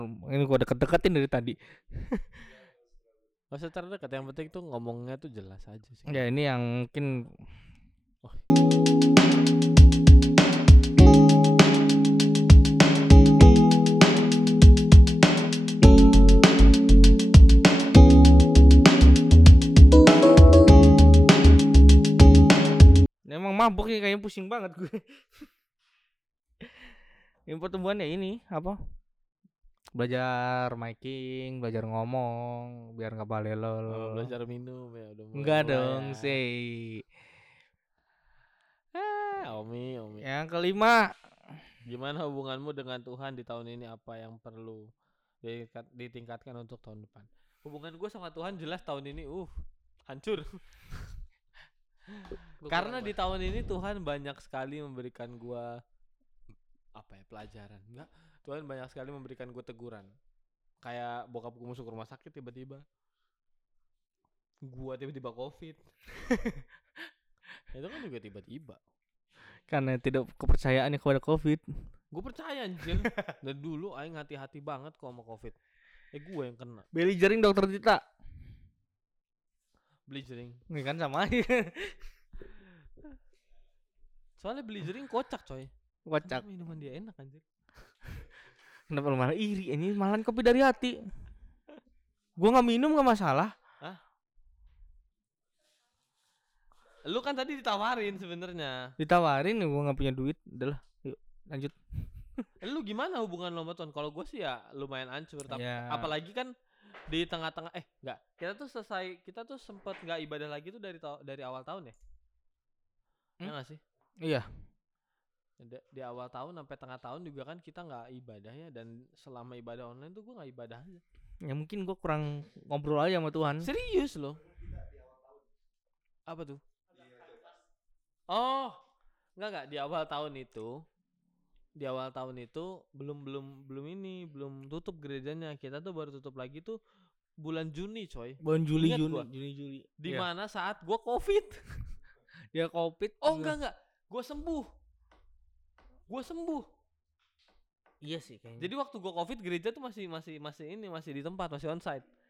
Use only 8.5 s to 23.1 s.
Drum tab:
HH |xxxxxxxxxxxxxxxx|xxxxxxxxxxxxxxxx|xxxxxxxxxxxxxxxx|xxxxxxxxxxxxxxxx|
SD |----o-------o---|----o-------o---|----o-------o---|----o-------o---|
BD |--------o-o---o-|o---------o---o-|o-------o-o-----|o---------o---o-|

HH |xxxxxxxxxxxxxxxx|xxxxxxxxxxxxxxxx|
SD |----o-------o---|----o-------o---|
BD |--------o-o---o-|o---------o---o-|